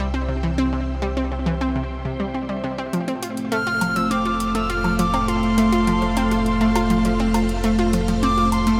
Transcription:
Already playing: C2 C4 C5 E5 G5
0.14 C4
0.29 C3
0.43 E3
0.58 C4
0.73 C3
1.02 G3
1.17 C4
1.32 C3
1.46 E3
1.61 C4
1.76 C3
2.05 C3
2.20 G3
2.34 C4
2.49 G3
2.64 C3
2.78 C4
2.93 F1 F3 A3, closed hi-hat
3.08 C4, closed hi-hat
3.22 F4, closed hi-hat
3.37 C5, closed hi-hat
3.52 A3 F6, closed hi-hat
3.56 F5
3.67 F4, closed hi-hat
3.81 F3, closed hi-hat, low woodblock
3.96 F3 E6, closed hi-hat
4.11 C4 D6, closed hi-hat
4.25 F4, closed hi-hat
4.40 closed hi-hat
4.55 A3 E6, closed hi-hat
4.70 F4 F6, closed hi-hat
4.84 F3, closed hi-hat, low woodblock
4.99 F3 D6, closed hi-hat
5.14 C4, closed hi-hat, low woodblock
5.28 F4 C6, closed hi-hat
5.43 closed hi-hat
5.58 A3, closed hi-hat
5.72 F4, closed hi-hat
5.87 F3, closed hi-hat
6.02 F3, closed hi-hat
6.17 C4, closed hi-hat, low woodblock
6.31 F4, closed hi-hat
6.46 C6, closed hi-hat
6.61 A3, closed hi-hat
6.76 F4, closed hi-hat, low woodblock
6.90 F3, closed hi-hat
7.05 F3, closed hi-hat
7.20 C4, closed hi-hat
7.34 F4, closed hi-hat, low woodblock
7.49 closed hi-hat
7.64 A3, closed hi-hat
7.79 F4, closed hi-hat
7.93 F3, closed hi-hat
8.08 F3, closed hi-hat
8.23 C4 D6, closed hi-hat
8.38 F4, closed hi-hat
8.52 C6, closed hi-hat, low woodblock
8.67 A3, closed hi-hat
8.74 C6

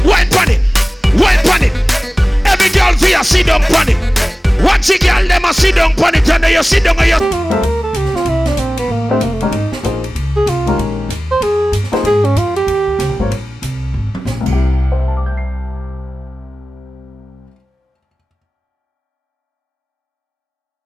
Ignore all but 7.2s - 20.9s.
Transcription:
7.20 G4
7.31 F2 F4, hi-hat pedal, ride
7.44 E4
7.50 G3 C4 F4 A4 A#4 E5, ride
7.62 D2 A#4, ride
7.83 A4
7.93 C#2 G4, hi-hat pedal, ride
8.05 snare
8.13 F4, muted upright bass stroke, snare
8.25 C2 E4, ride
8.46 D4, snare, ride
8.57 A#1 C4, hi-hat pedal, ride
8.77 B3, ride
8.88 A1 A#3
9.09 A3 C4 D4 G4 C5 E5
9.20 F1 A#3, hi-hat pedal, ride
9.33 A3
9.41 D#3 G#3 C#4 D#4 G4 A#4, ride
9.51 G#1, ride
9.71 muted upright bass stroke, snare
9.83 A#1 F3 A#3 D#4 G#4 C5, hi-hat pedal, ride
10.04 ride
10.15 C#2, ride
10.36 G#4
10.46 C2 F4, hi-hat pedal, ride
10.66 D#3 G#3 C#4 G4 A#4, ride
10.78 A#1, ride
11.09 D#2, hi-hat pedal, ride
11.31 C5
11.41 F2 G#4, ride
11.72 G2, hi-hat pedal, ride
11.84 snare
11.92 F3 A#3 D#4 G#4 C5, muted upright bass stroke, snare, ride
12.03 G#2 G#4, ride
12.25 C#4, ride
12.35 F2 F4, hi-hat pedal, ride
12.56 G4, ride
12.67 D#2, ride
12.88 kick
12.99 C#2, snare, hi-hat pedal, ride
13.09 A#1
13.19 G#1 G3 C4 F4 A#4 C#5, kick
13.30 A#1, ride
13.62 C2, hi-hat pedal, ride
13.94 G#1
14.14 muted upright bass stroke, mid tom
14.25 A#1, snare, hi-hat pedal
14.41 C2 C3
14.46 C2 G3, kick, crash
14.50 E4 G4
14.92 C5
14.99 E5
15.08 A5
15.17 D6
15.26 G6
15.37 C7

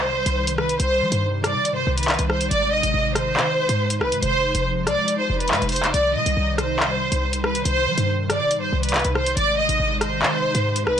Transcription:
Already playing: C2 C3 D#3 G3 D#4 C5
0.26 C2, closed hi-hat
0.47 closed hi-hat
0.58 B4, cross-stick
0.69 closed hi-hat
0.79 C2 C5, closed hi-hat
1.01 G3
1.12 G2, closed hi-hat
1.44 D5, cross-stick, closed hi-hat
1.55 C3
1.65 closed hi-hat
1.71 G2
1.76 C5
1.87 C2
1.97 B4, closed hi-hat
2.03 closed hi-hat
2.08 clap, closed hi-hat
2.14 closed hi-hat
2.19 C2, closed hi-hat
2.30 C5, cross-stick
2.41 closed hi-hat
2.51 G#1 G#3 D5, closed hi-hat
2.73 D#5
2.83 G#1, closed hi-hat
2.94 G#1
3.15 C5, cross-stick, closed hi-hat
3.37 D#3, clap
3.69 G#2, closed hi-hat
3.90 closed hi-hat
4.01 B1 B4, cross-stick
4.12 G#2, closed hi-hat
4.22 F1 F3 G#3 C5, closed hi-hat
4.55 F1, closed hi-hat
4.87 C2 D5, cross-stick, closed hi-hat
5.08 closed hi-hat
5.19 C5
5.30 F1
5.40 B4, closed hi-hat
5.48 G#2, clap, closed hi-hat
5.55 closed hi-hat
5.62 F1, closed hi-hat
5.69 C5, closed hi-hat, open hi-hat
5.76 closed hi-hat
5.83 clap, closed hi-hat
5.94 C2 D#3 G3 D5, closed hi-hat
6.15 C3 D#5
6.26 C2, closed hi-hat
6.37 C2
6.58 C5, cross-stick, closed hi-hat
6.80 clap
7.12 C2, closed hi-hat
7.33 closed hi-hat
7.43 B4, cross-stick
7.55 closed hi-hat
7.65 C2 C5, closed hi-hat
7.87 G3
7.98 G2, closed hi-hat
8.30 D5, cross-stick, closed hi-hat
8.40 C3
8.51 closed hi-hat
8.56 G2
8.61 C5
8.73 C2
8.83 B4, closed hi-hat
8.89 closed hi-hat
8.94 clap, closed hi-hat
8.99 closed hi-hat
9.04 C2, closed hi-hat
9.15 C5, cross-stick
9.26 closed hi-hat
9.37 G#1 C3 G#3 D#4 D5, closed hi-hat
9.58 D#5
9.69 G#1, closed hi-hat
9.80 G#1
10.01 C5, cross-stick, closed hi-hat
10.22 D#3, clap
10.55 G#2, closed hi-hat
10.76 closed hi-hat
10.87 B1 B4, cross-stick

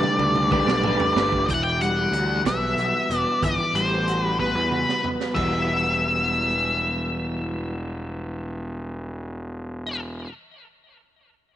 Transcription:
Already playing: G3 A3 D4 G4 B4 D5
0.03 mid tom, low conga
0.19 D2, mid tom
0.36 mid tom
0.52 G3 A3 D4 G4 B4 D5, kick, high conga, low conga
0.67 B1, snare, low conga
0.84 A3 D4 G4 B4, mid tom
1.00 floor tom, low conga
1.16 G1 D4 G4 B4, snare
1.32 kick
1.48 E1 E3 G5, kick, closed hi-hat
1.54 F#5
1.63 G5
1.81 G3 F#5, closed hi-hat
2.12 D2 F#4, closed hi-hat
2.45 B1 B3 E5, kick, snare, closed hi-hat
2.77 B1 F#4, closed hi-hat
3.10 E1 B3, closed hi-hat
3.17 D5
3.42 G1 E3 D5, kick, closed hi-hat
3.74 A1 G3 C5, closed hi-hat
4.08 F#4, closed hi-hat
4.22 B4
4.39 B3 B4, kick
4.55 E2
4.71 F#4, mid tom
4.89 snare
5.03 B3, floor tom
5.20 snare
5.34 E1 E3 G3 B3 F#4 E5, kick, crash

